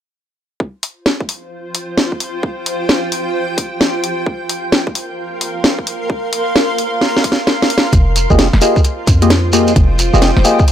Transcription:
0.60 ambient pad F4, kick
0.66 ambient pad C5
0.83 open hi-hat
1.06 snare
1.16 ambient pad G5
1.21 kick
1.29 open hi-hat
1.75 open hi-hat
1.98 snare
2.12 kick
2.20 open hi-hat
2.43 kick
2.66 open hi-hat
2.89 snare
3.12 open hi-hat
3.58 kick, open hi-hat
3.81 snare
4.04 ambient pad A#4, open hi-hat
4.26 ambient pad F5, kick
4.49 open hi-hat
4.65 ambient pad C6
4.72 snare
4.87 kick
4.95 open hi-hat
5.41 open hi-hat
5.64 snare
5.79 kick
5.87 open hi-hat
6.10 kick
6.33 open hi-hat
6.56 snare
6.78 open hi-hat
7.01 snare
7.17 snare
7.24 kick, open hi-hat
7.32 snare
7.47 snare
7.62 snare
7.70 open hi-hat
7.78 snare
7.92 808-style bass F1, ambient pad F4, kick, closed hi-hat, shekere
8.03 ambient pad C5
8.16 open hi-hat, shekere
8.30 808-style bass F1, synth stab A#3 F4 G4 G#4 D#5, kick, shekere
8.39 snare, closed hi-hat, shekere
8.53 808-style bass F1, ambient pad G5, snare
8.61 synth stab A#3 F4 G4 G#4 D#5, open hi-hat, shekere
8.76 kick, shekere
8.84 closed hi-hat, shekere
9.07 808-style bass F2, kick, snare, open hi-hat, shekere
9.22 synth stab A#3 F4 G4 G#4 D#5, closed hi-hat, shekere
9.30 snare, closed hi-hat, shekere
9.53 synth stab A#3 F4 G4 G#4 D#5, open hi-hat, shekere
9.67 closed hi-hat, shekere
9.76 808-style bass F1, kick, closed hi-hat, shekere
9.99 open hi-hat, shekere
10.14 808-style bass F1, synth stab A#3 F4 G4 G#4 D#5, shekere
10.22 snare, closed hi-hat, shekere
10.37 808-style bass F1, snare
10.44 synth stab A#3 F4 G4 G#4 D#5, open hi-hat, shekere
10.59 kick, shekere
10.67 closed hi-hat, shekere

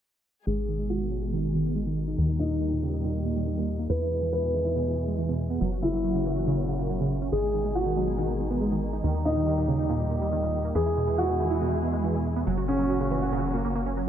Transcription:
0.47 analog synth bass G#1, string section B2 D#3 G#3 D#4 G#4, synth pluck G#3, grand piano G#4
0.57 synth pluck G#4
0.68 synth pluck D#3
0.79 synth pluck G#3
0.90 synth pluck G#3, grand piano F#4
1.00 synth pluck D#3
1.11 synth pluck F#3
1.22 synth pluck G#4
1.32 synth pluck D#3
1.54 synth pluck D#3
1.65 synth pluck B3
1.75 synth pluck G#3
1.86 synth pluck D#3
2.08 synth pluck D#4
2.18 analog synth bass D#2, string section A#2 G3 G4, synth pluck D#3
2.29 synth pluck D#4
2.39 synth pluck A#2, grand piano D#4
2.50 synth pluck D#3
2.61 synth pluck D#3
2.72 synth pluck A#2
2.83 synth pluck C#3
2.93 synth pluck D#4
3.04 synth pluck A#2
3.25 synth pluck A#2
3.36 synth pluck G3
3.47 synth pluck D#3
3.57 synth pluck A#2
3.79 synth pluck A#3
3.89 analog synth bass E2, string section B2 E3 G#3 E4 G#4, synth pluck E3, grand piano B4
4.00 synth pluck E4
4.11 synth pluck B2
4.22 synth pluck E3
4.33 synth pluck E3, grand piano B4
4.43 synth pluck B2
4.54 synth pluck D#3
4.65 synth pluck E4
4.75 synth pluck B2
4.97 synth pluck B2
5.07 synth pluck G#3
5.18 synth pluck E3
5.29 synth pluck B2
5.50 synth pluck B3
5.61 analog synth bass F#1, string section A#2 C#3 F#3 C#4 F#4, synth pluck F#3
5.72 synth pluck F#4
5.82 synth pluck C#3, grand piano E4
5.93 synth pluck F#3
6.04 synth pluck F#3
6.15 synth pluck C#3
6.25 synth pluck E3
6.36 synth pluck F#4
6.47 synth pluck C#3
6.68 synth pluck C#3
6.79 synth pluck A#3
6.90 synth pluck F#3
7.00 synth pluck C#3
7.22 synth pluck C#4
7.32 analog synth bass G#1, string section B2 D#3 G#3 D#4 G#4, synth pluck G#3, grand piano G#4
7.43 synth pluck G#4
7.54 synth pluck D#3
7.65 synth pluck G#3
7.75 synth pluck G#3, grand piano F#4
7.86 synth pluck D#3
7.97 synth pluck F#3
8.08 synth pluck G#4
8.18 synth pluck D#3
8.40 synth pluck D#3
8.50 synth pluck B3
8.61 synth pluck G#3
8.72 synth pluck D#3
8.93 synth pluck D#4
9.04 analog synth bass D#2, string section A#2 G3 G4, synth pluck D#3
9.15 synth pluck D#4
9.25 synth pluck A#2, grand piano D#4
9.36 synth pluck D#3
9.47 synth pluck D#3
9.57 synth pluck A#2
9.68 synth pluck C#3
9.79 synth pluck D#4
9.89 synth pluck A#2
10.11 synth pluck A#2
10.21 synth pluck G3
10.32 synth pluck D#3
10.43 synth pluck A#2
10.64 synth pluck A#3
10.75 analog synth bass E2, string section B2 E3 G#3 E4 G#4, synth pluck E3, grand piano G#4
10.86 synth pluck E4
10.97 synth pluck B2
11.07 synth pluck E3
11.18 synth pluck E3, grand piano F#4
11.29 synth pluck B2
11.40 synth pluck D#3
11.50 synth pluck E4
11.61 synth pluck B2
11.82 synth pluck B2
11.93 synth pluck G#3
12.04 synth pluck E3
12.15 synth pluck B2
12.36 synth pluck B3
12.47 analog synth bass F#1, string section A#2 C#3 F#3 C#4 F#4, synth pluck F#3
12.57 synth pluck F#4
12.68 synth pluck C#3, grand piano C#4
12.79 synth pluck F#3
12.90 synth pluck F#3
13.00 synth pluck C#3
13.11 synth pluck E3
13.22 synth pluck F#4
13.32 synth pluck C#3
13.54 synth pluck A#3
13.65 synth pluck A#3
13.75 synth pluck A#3
13.86 synth pluck C#4
13.97 synth pluck F#3

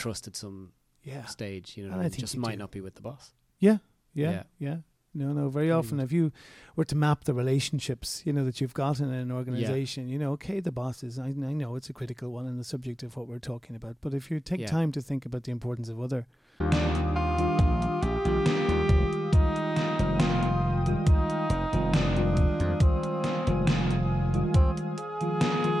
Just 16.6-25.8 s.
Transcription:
Already playing: slap bass D#2, tine electric piano D#3 G3 D4 F4, analog synth pad G4 F5 D6 D#6
16.72 tenor saxophone D4, snare, closed hi-hat
16.95 closed hi-hat
17.15 tenor saxophone F4
17.38 tine electric piano D#3 G3 D4 F4, closed hi-hat
17.59 slap bass A#1, kick, closed hi-hat
17.82 closed hi-hat
18.02 slap bass A#1, tenor saxophone G4, closed hi-hat
18.24 slap bass A#1, tine electric piano D#3 G3 D4 F4, closed hi-hat
18.46 snare, closed hi-hat
18.68 slap bass D#2, tine electric piano D#3 G3 G#3 F4, closed hi-hat
18.89 slap bass F1, analog synth pad F5 G5, kick, closed hi-hat
19.13 closed hi-hat
19.32 tine electric piano D#3 G3 G#3 F4, tenor saxophone D#4, kick, closed hi-hat
19.56 closed hi-hat
19.76 snare, closed hi-hat
19.99 slap bass F1, tine electric piano D#3 G3 G#3 F4, closed hi-hat
20.20 tenor saxophone F4, snare, closed hi-hat
20.43 closed hi-hat
20.86 tine electric piano D#3 G3 G#3 F4, closed hi-hat
21.07 tenor saxophone D#4, kick, closed hi-hat
21.30 closed hi-hat
21.50 slap bass F1, closed hi-hat
21.72 slap bass F1, tine electric piano D#3 G3 G#3 F4, closed hi-hat
21.94 tenor saxophone D4, snare, closed hi-hat
22.16 tine electric piano D#3 G3 G#3 F4, closed hi-hat
22.37 analog synth pad G#5, kick, closed hi-hat
22.60 slap bass F2, closed hi-hat
22.80 tine electric piano D#3 G3 G#3 F4, tenor saxophone C4, kick, closed hi-hat
23.03 closed hi-hat
23.24 snare, closed hi-hat
23.47 slap bass F1, tine electric piano D#3 G3 G#3 F4, closed hi-hat
23.67 snare, closed hi-hat
23.90 closed hi-hat
24.33 tine electric piano D#3 G3 G#3 F4, closed hi-hat
24.54 tenor saxophone C4, kick, closed hi-hat
24.77 closed hi-hat
24.98 tenor saxophone G#4, closed hi-hat
25.20 tine electric piano D#3 F3 G#3 F4, closed hi-hat
25.41 snare, closed hi-hat
25.64 tine electric piano D#3 F3 G#3 F4, closed hi-hat

